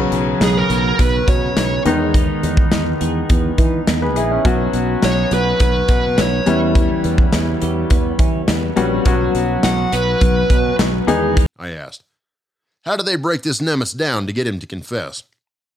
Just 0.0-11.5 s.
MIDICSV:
0, 0, Header, 1, 6, 480
1, 0, Start_track
1, 0, Key_signature, 5, "major"
1, 0, Tempo, 576923
1, 1780, Time_signature, 4, 2, 24, 8
1, 9538, End_track
2, 0, Start_track
2, 0, Title_t, "Lead electric guitar"
2, 0, Program_c, 0, 29
2, 363, Note_on_c, 0, 68, 65
2, 477, Note_off_c, 0, 68, 0
2, 477, Note_on_c, 0, 70, 80
2, 829, Note_off_c, 0, 70, 0
2, 835, Note_on_c, 0, 71, 85
2, 1069, Note_off_c, 0, 71, 0
2, 1072, Note_on_c, 0, 73, 86
2, 1513, Note_off_c, 0, 73, 0
2, 4198, Note_on_c, 0, 73, 87
2, 4436, Note_off_c, 0, 73, 0
2, 4442, Note_on_c, 0, 71, 85
2, 4655, Note_off_c, 0, 71, 0
2, 4678, Note_on_c, 0, 71, 83
2, 4912, Note_off_c, 0, 71, 0
2, 4922, Note_on_c, 0, 71, 78
2, 5157, Note_off_c, 0, 71, 0
2, 5161, Note_on_c, 0, 73, 79
2, 5486, Note_off_c, 0, 73, 0
2, 8026, Note_on_c, 0, 78, 90
2, 8264, Note_on_c, 0, 71, 80
2, 8270, Note_off_c, 0, 78, 0
2, 8949, Note_off_c, 0, 71, 0
2, 9538, End_track
3, 0, Start_track
3, 0, Title_t, "Grand piano"
3, 0, Program_c, 1, 0
3, 0, Note_on_c, 1, 49, 79
3, 0, Note_on_c, 1, 54, 74
3, 0, Note_on_c, 1, 59, 75
3, 0, Note_on_c, 1, 61, 86
3, 33, Control_c, 1, 64, 127
3, 746, Note_off_c, 1, 49, 0
3, 748, Note_off_c, 1, 54, 0
3, 750, Note_off_c, 1, 59, 0
3, 751, Note_off_c, 1, 61, 0
3, 1543, Note_on_c, 1, 51, 71
3, 1543, Note_on_c, 1, 56, 66
3, 1546, Note_on_c, 1, 59, 67
3, 1550, Note_on_c, 1, 63, 84
3, 1551, Control_c, 1, 64, 0
3, 1709, Control_c, 1, 64, 127
3, 2429, Note_off_c, 1, 51, 0
3, 2429, Note_off_c, 1, 56, 0
3, 2431, Note_off_c, 1, 59, 0
3, 2433, Note_off_c, 1, 63, 0
3, 3346, Note_on_c, 1, 71, 56
3, 3349, Note_on_c, 1, 68, 45
3, 3449, Note_off_c, 1, 68, 0
3, 3457, Note_off_c, 1, 71, 0
3, 3461, Note_on_c, 1, 68, 69
3, 3464, Note_on_c, 1, 64, 57
3, 3569, Note_off_c, 1, 64, 0
3, 3575, Note_off_c, 1, 68, 0
3, 3582, Note_on_c, 1, 64, 55
3, 3589, Note_on_c, 1, 61, 48
3, 3695, Note_off_c, 1, 61, 0
3, 3700, Note_on_c, 1, 54, 82
3, 3702, Note_on_c, 1, 59, 77
3, 3708, Note_on_c, 1, 61, 72
3, 3710, Control_c, 1, 64, 0
3, 3710, Note_on_c, 1, 66, 86
3, 3809, Note_off_c, 1, 64, 0
3, 3843, Control_c, 1, 64, 127
3, 4587, Note_off_c, 1, 54, 0
3, 4589, Note_off_c, 1, 59, 0
3, 4591, Note_off_c, 1, 61, 0
3, 4593, Note_off_c, 1, 66, 0
3, 5376, Note_on_c, 1, 55, 71
3, 5380, Note_on_c, 1, 59, 64
3, 5385, Note_on_c, 1, 61, 69
3, 5386, Note_on_c, 1, 64, 78
3, 5391, Control_c, 1, 64, 0
3, 5515, Control_c, 1, 64, 127
3, 6266, Note_off_c, 1, 55, 0
3, 6268, Note_off_c, 1, 59, 0
3, 6270, Note_off_c, 1, 61, 0
3, 6271, Note_off_c, 1, 64, 0
3, 7290, Note_on_c, 1, 55, 81
3, 7294, Note_on_c, 1, 59, 73
3, 7298, Note_on_c, 1, 61, 77
3, 7300, Note_on_c, 1, 66, 88
3, 7517, Note_off_c, 1, 55, 0
3, 7519, Note_off_c, 1, 59, 0
3, 7521, Note_off_c, 1, 61, 0
3, 7522, Note_off_c, 1, 66, 0
3, 7533, Note_on_c, 1, 54, 78
3, 7537, Note_on_c, 1, 59, 73
3, 7542, Note_on_c, 1, 61, 76
3, 7542, Note_on_c, 1, 66, 94
3, 7550, Control_c, 1, 64, 0
3, 7691, Control_c, 1, 64, 127
3, 8424, Note_off_c, 1, 54, 0
3, 8426, Note_off_c, 1, 59, 0
3, 8428, Note_off_c, 1, 61, 0
3, 8429, Note_off_c, 1, 66, 0
3, 9211, Note_on_c, 1, 56, 81
3, 9215, Note_on_c, 1, 59, 74
3, 9217, Note_on_c, 1, 63, 74
3, 9219, Note_on_c, 1, 68, 100
3, 9230, Control_c, 1, 64, 0
3, 9399, Control_c, 1, 64, 127
3, 9538, Note_off_c, 1, 56, 0
3, 9538, Note_off_c, 1, 59, 0
3, 9538, Note_off_c, 1, 63, 0
3, 9538, Note_off_c, 1, 68, 0
3, 9538, End_track
4, 0, Start_track
4, 0, Title_t, "Clean electric guitar"
4, 0, Program_c, 2, 27
4, 0, Note_on_c, 2, 54, 73
4, 0, Note_on_c, 2, 59, 55
4, 102, Note_off_c, 2, 59, 0
4, 105, Note_on_c, 2, 59, 55
4, 347, Note_on_c, 2, 61, 55
4, 589, Note_on_c, 2, 66, 59
4, 822, Note_off_c, 2, 59, 0
4, 825, Note_on_c, 2, 59, 62
4, 1054, Note_off_c, 2, 61, 0
4, 1064, Note_on_c, 2, 61, 59
4, 1304, Note_off_c, 2, 59, 0
4, 1307, Note_on_c, 2, 59, 57
4, 1541, Note_off_c, 2, 54, 0
4, 1546, Note_on_c, 2, 51, 73
4, 1590, Note_off_c, 2, 61, 0
4, 1593, Note_off_c, 2, 66, 0
4, 1776, Note_off_c, 2, 51, 0
4, 1786, Note_on_c, 2, 51, 74
4, 2026, Note_off_c, 2, 59, 0
4, 2030, Note_on_c, 2, 59, 52
4, 2271, Note_on_c, 2, 63, 51
4, 2505, Note_on_c, 2, 68, 64
4, 2748, Note_off_c, 2, 59, 0
4, 2752, Note_on_c, 2, 59, 66
4, 2980, Note_off_c, 2, 63, 0
4, 2990, Note_on_c, 2, 63, 58
4, 3223, Note_off_c, 2, 59, 0
4, 3227, Note_on_c, 2, 59, 58
4, 3456, Note_off_c, 2, 63, 0
4, 3466, Note_on_c, 2, 63, 56
4, 3700, Note_off_c, 2, 51, 0
4, 3703, Note_on_c, 2, 54, 75
4, 3751, Note_off_c, 2, 63, 0
4, 3751, Note_off_c, 2, 68, 0
4, 3941, Note_off_c, 2, 59, 0
4, 3945, Note_on_c, 2, 59, 58
4, 4183, Note_on_c, 2, 61, 54
4, 4422, Note_on_c, 2, 66, 60
4, 4656, Note_off_c, 2, 59, 0
4, 4659, Note_on_c, 2, 59, 67
4, 4901, Note_off_c, 2, 61, 0
4, 4904, Note_off_c, 2, 59, 0
4, 4904, Note_on_c, 2, 59, 57
4, 5019, Note_off_c, 2, 59, 0
4, 5019, Note_on_c, 2, 61, 48
4, 5138, Note_on_c, 2, 59, 57
4, 5376, Note_off_c, 2, 54, 0
4, 5379, Note_on_c, 2, 52, 75
4, 5428, Note_off_c, 2, 61, 0
4, 5429, Note_off_c, 2, 66, 0
4, 5611, Note_off_c, 2, 52, 0
4, 5621, Note_on_c, 2, 52, 76
4, 5856, Note_off_c, 2, 59, 0
4, 5859, Note_on_c, 2, 59, 54
4, 6097, Note_on_c, 2, 61, 52
4, 6336, Note_on_c, 2, 67, 60
4, 6575, Note_off_c, 2, 59, 0
4, 6578, Note_on_c, 2, 59, 62
4, 6817, Note_off_c, 2, 61, 0
4, 6820, Note_on_c, 2, 61, 56
4, 7056, Note_off_c, 2, 59, 0
4, 7060, Note_on_c, 2, 59, 55
4, 7299, Note_off_c, 2, 61, 0
4, 7302, Note_on_c, 2, 61, 54
4, 7537, Note_off_c, 2, 52, 0
4, 7540, Note_on_c, 2, 54, 75
4, 7586, Note_off_c, 2, 67, 0
4, 7589, Note_off_c, 2, 61, 0
4, 7779, Note_off_c, 2, 59, 0
4, 7783, Note_on_c, 2, 59, 55
4, 8019, Note_on_c, 2, 61, 53
4, 8258, Note_on_c, 2, 66, 60
4, 8493, Note_off_c, 2, 59, 0
4, 8496, Note_on_c, 2, 59, 64
4, 8728, Note_off_c, 2, 61, 0
4, 8738, Note_on_c, 2, 61, 58
4, 8969, Note_off_c, 2, 59, 0
4, 8972, Note_on_c, 2, 59, 60
4, 9214, Note_off_c, 2, 54, 0
4, 9217, Note_on_c, 2, 51, 73
4, 9267, Note_off_c, 2, 61, 0
4, 9267, Note_off_c, 2, 66, 0
4, 9446, Note_off_c, 2, 51, 0
4, 9456, Note_on_c, 2, 51, 74
4, 9538, Note_off_c, 2, 51, 0
4, 9538, Note_off_c, 2, 59, 0
4, 9538, End_track
5, 0, Start_track
5, 0, Title_t, "Fretless electric bass"
5, 0, Program_c, 3, 35
5, 96, Note_on_c, 3, 35, 86
5, 271, Note_off_c, 3, 35, 0
5, 335, Note_on_c, 3, 35, 83
5, 510, Note_off_c, 3, 35, 0
5, 577, Note_on_c, 3, 35, 88
5, 751, Note_off_c, 3, 35, 0
5, 824, Note_on_c, 3, 35, 100
5, 996, Note_off_c, 3, 35, 0
5, 1061, Note_on_c, 3, 47, 85
5, 1234, Note_off_c, 3, 47, 0
5, 1301, Note_on_c, 3, 35, 88
5, 1473, Note_off_c, 3, 35, 0
5, 1541, Note_on_c, 3, 40, 87
5, 1886, Note_off_c, 3, 40, 0
5, 2023, Note_on_c, 3, 40, 87
5, 2195, Note_off_c, 3, 40, 0
5, 2259, Note_on_c, 3, 40, 89
5, 2432, Note_off_c, 3, 40, 0
5, 2501, Note_on_c, 3, 40, 82
5, 2673, Note_off_c, 3, 40, 0
5, 2745, Note_on_c, 3, 40, 99
5, 2916, Note_off_c, 3, 40, 0
5, 2979, Note_on_c, 3, 52, 94
5, 3152, Note_off_c, 3, 52, 0
5, 3222, Note_on_c, 3, 40, 86
5, 3459, Note_off_c, 3, 40, 0
5, 3459, Note_on_c, 3, 34, 83
5, 3632, Note_off_c, 3, 34, 0
5, 3702, Note_on_c, 3, 35, 91
5, 3874, Note_off_c, 3, 35, 0
5, 3938, Note_on_c, 3, 35, 92
5, 4111, Note_off_c, 3, 35, 0
5, 4181, Note_on_c, 3, 35, 96
5, 4354, Note_off_c, 3, 35, 0
5, 4418, Note_on_c, 3, 35, 89
5, 4591, Note_off_c, 3, 35, 0
5, 4661, Note_on_c, 3, 35, 103
5, 4834, Note_off_c, 3, 35, 0
5, 4896, Note_on_c, 3, 47, 80
5, 5141, Note_on_c, 3, 35, 95
5, 5154, Note_off_c, 3, 47, 0
5, 5314, Note_off_c, 3, 35, 0
5, 5383, Note_on_c, 3, 40, 93
5, 5727, Note_off_c, 3, 40, 0
5, 5860, Note_on_c, 3, 40, 84
5, 6033, Note_off_c, 3, 40, 0
5, 6100, Note_on_c, 3, 40, 87
5, 6273, Note_off_c, 3, 40, 0
5, 6341, Note_on_c, 3, 40, 86
5, 6513, Note_off_c, 3, 40, 0
5, 6577, Note_on_c, 3, 40, 100
5, 6751, Note_off_c, 3, 40, 0
5, 6816, Note_on_c, 3, 52, 85
5, 6990, Note_off_c, 3, 52, 0
5, 7056, Note_on_c, 3, 40, 89
5, 7230, Note_off_c, 3, 40, 0
5, 7296, Note_on_c, 3, 34, 86
5, 7470, Note_off_c, 3, 34, 0
5, 7535, Note_on_c, 3, 35, 89
5, 7709, Note_off_c, 3, 35, 0
5, 7773, Note_on_c, 3, 35, 92
5, 7948, Note_off_c, 3, 35, 0
5, 8015, Note_on_c, 3, 35, 89
5, 8189, Note_off_c, 3, 35, 0
5, 8255, Note_on_c, 3, 35, 85
5, 8430, Note_off_c, 3, 35, 0
5, 8498, Note_on_c, 3, 35, 103
5, 8672, Note_off_c, 3, 35, 0
5, 8734, Note_on_c, 3, 47, 84
5, 8909, Note_off_c, 3, 47, 0
5, 8974, Note_on_c, 3, 35, 84
5, 9149, Note_off_c, 3, 35, 0
5, 9214, Note_on_c, 3, 40, 93
5, 9538, Note_off_c, 3, 40, 0
5, 9538, End_track
6, 0, Start_track
6, 0, Title_t, "Drums"
6, 99, Note_on_c, 9, 42, 58
6, 183, Note_off_c, 9, 42, 0
6, 342, Note_on_c, 9, 38, 89
6, 343, Note_on_c, 9, 42, 96
6, 425, Note_off_c, 9, 38, 0
6, 426, Note_off_c, 9, 42, 0
6, 582, Note_on_c, 9, 42, 59
6, 666, Note_off_c, 9, 42, 0
6, 825, Note_on_c, 9, 36, 79
6, 825, Note_on_c, 9, 42, 87
6, 908, Note_off_c, 9, 42, 0
6, 909, Note_off_c, 9, 36, 0
6, 1063, Note_on_c, 9, 36, 85
6, 1064, Note_on_c, 9, 42, 66
6, 1146, Note_off_c, 9, 36, 0
6, 1147, Note_off_c, 9, 42, 0
6, 1304, Note_on_c, 9, 38, 90
6, 1304, Note_on_c, 9, 42, 92
6, 1387, Note_off_c, 9, 38, 0
6, 1387, Note_off_c, 9, 42, 0
6, 1544, Note_on_c, 9, 42, 59
6, 1627, Note_off_c, 9, 42, 0
6, 1783, Note_on_c, 9, 36, 89
6, 1784, Note_on_c, 9, 42, 88
6, 1866, Note_off_c, 9, 36, 0
6, 1867, Note_off_c, 9, 42, 0
6, 2025, Note_on_c, 9, 42, 56
6, 2108, Note_off_c, 9, 42, 0
6, 2140, Note_on_c, 9, 36, 94
6, 2224, Note_off_c, 9, 36, 0
6, 2259, Note_on_c, 9, 38, 89
6, 2260, Note_on_c, 9, 42, 90
6, 2342, Note_off_c, 9, 38, 0
6, 2343, Note_off_c, 9, 42, 0
6, 2503, Note_on_c, 9, 42, 61
6, 2586, Note_off_c, 9, 42, 0
6, 2742, Note_on_c, 9, 42, 84
6, 2744, Note_on_c, 9, 36, 86
6, 2825, Note_off_c, 9, 42, 0
6, 2828, Note_off_c, 9, 36, 0
6, 2980, Note_on_c, 9, 42, 63
6, 2981, Note_on_c, 9, 36, 82
6, 3063, Note_off_c, 9, 42, 0
6, 3065, Note_off_c, 9, 36, 0
6, 3223, Note_on_c, 9, 42, 96
6, 3224, Note_on_c, 9, 38, 96
6, 3307, Note_off_c, 9, 38, 0
6, 3307, Note_off_c, 9, 42, 0
6, 3463, Note_on_c, 9, 42, 61
6, 3546, Note_off_c, 9, 42, 0
6, 3702, Note_on_c, 9, 36, 95
6, 3703, Note_on_c, 9, 42, 84
6, 3785, Note_off_c, 9, 36, 0
6, 3786, Note_off_c, 9, 42, 0
6, 3939, Note_on_c, 9, 42, 56
6, 4022, Note_off_c, 9, 42, 0
6, 4181, Note_on_c, 9, 38, 97
6, 4182, Note_on_c, 9, 42, 94
6, 4264, Note_off_c, 9, 38, 0
6, 4265, Note_off_c, 9, 42, 0
6, 4420, Note_on_c, 9, 42, 57
6, 4503, Note_off_c, 9, 42, 0
6, 4657, Note_on_c, 9, 42, 84
6, 4661, Note_on_c, 9, 36, 86
6, 4740, Note_off_c, 9, 42, 0
6, 4745, Note_off_c, 9, 36, 0
6, 4895, Note_on_c, 9, 42, 62
6, 4898, Note_on_c, 9, 36, 86
6, 4978, Note_off_c, 9, 42, 0
6, 4981, Note_off_c, 9, 36, 0
6, 5140, Note_on_c, 9, 42, 94
6, 5141, Note_on_c, 9, 38, 94
6, 5224, Note_off_c, 9, 38, 0
6, 5224, Note_off_c, 9, 42, 0
6, 5378, Note_on_c, 9, 42, 60
6, 5461, Note_off_c, 9, 42, 0
6, 5619, Note_on_c, 9, 36, 96
6, 5619, Note_on_c, 9, 42, 81
6, 5702, Note_off_c, 9, 36, 0
6, 5702, Note_off_c, 9, 42, 0
6, 5858, Note_on_c, 9, 42, 57
6, 5941, Note_off_c, 9, 42, 0
6, 5975, Note_on_c, 9, 36, 89
6, 6058, Note_off_c, 9, 36, 0
6, 6095, Note_on_c, 9, 38, 92
6, 6095, Note_on_c, 9, 42, 94
6, 6178, Note_off_c, 9, 38, 0
6, 6179, Note_off_c, 9, 42, 0
6, 6336, Note_on_c, 9, 42, 62
6, 6419, Note_off_c, 9, 42, 0
6, 6575, Note_on_c, 9, 42, 89
6, 6579, Note_on_c, 9, 36, 85
6, 6658, Note_off_c, 9, 42, 0
6, 6662, Note_off_c, 9, 36, 0
6, 6813, Note_on_c, 9, 42, 66
6, 6815, Note_on_c, 9, 36, 88
6, 6896, Note_off_c, 9, 42, 0
6, 6898, Note_off_c, 9, 36, 0
6, 7054, Note_on_c, 9, 38, 93
6, 7054, Note_on_c, 9, 42, 94
6, 7137, Note_off_c, 9, 38, 0
6, 7137, Note_off_c, 9, 42, 0
6, 7294, Note_on_c, 9, 42, 60
6, 7377, Note_off_c, 9, 42, 0
6, 7533, Note_on_c, 9, 42, 86
6, 7535, Note_on_c, 9, 36, 96
6, 7616, Note_off_c, 9, 42, 0
6, 7618, Note_off_c, 9, 36, 0
6, 7777, Note_on_c, 9, 42, 57
6, 7860, Note_off_c, 9, 42, 0
6, 8014, Note_on_c, 9, 38, 93
6, 8015, Note_on_c, 9, 42, 90
6, 8097, Note_off_c, 9, 38, 0
6, 8098, Note_off_c, 9, 42, 0
6, 8257, Note_on_c, 9, 42, 63
6, 8341, Note_off_c, 9, 42, 0
6, 8496, Note_on_c, 9, 42, 86
6, 8499, Note_on_c, 9, 36, 86
6, 8579, Note_off_c, 9, 42, 0
6, 8582, Note_off_c, 9, 36, 0
6, 8735, Note_on_c, 9, 42, 69
6, 8736, Note_on_c, 9, 36, 82
6, 8818, Note_off_c, 9, 42, 0
6, 8819, Note_off_c, 9, 36, 0
6, 8979, Note_on_c, 9, 38, 96
6, 8979, Note_on_c, 9, 42, 88
6, 9062, Note_off_c, 9, 38, 0
6, 9062, Note_off_c, 9, 42, 0
6, 9220, Note_on_c, 9, 42, 60
6, 9304, Note_off_c, 9, 42, 0
6, 9459, Note_on_c, 9, 36, 95
6, 9460, Note_on_c, 9, 42, 87
6, 9538, Note_off_c, 9, 36, 0
6, 9538, Note_off_c, 9, 42, 0
6, 9538, End_track
0, 0, End_of_file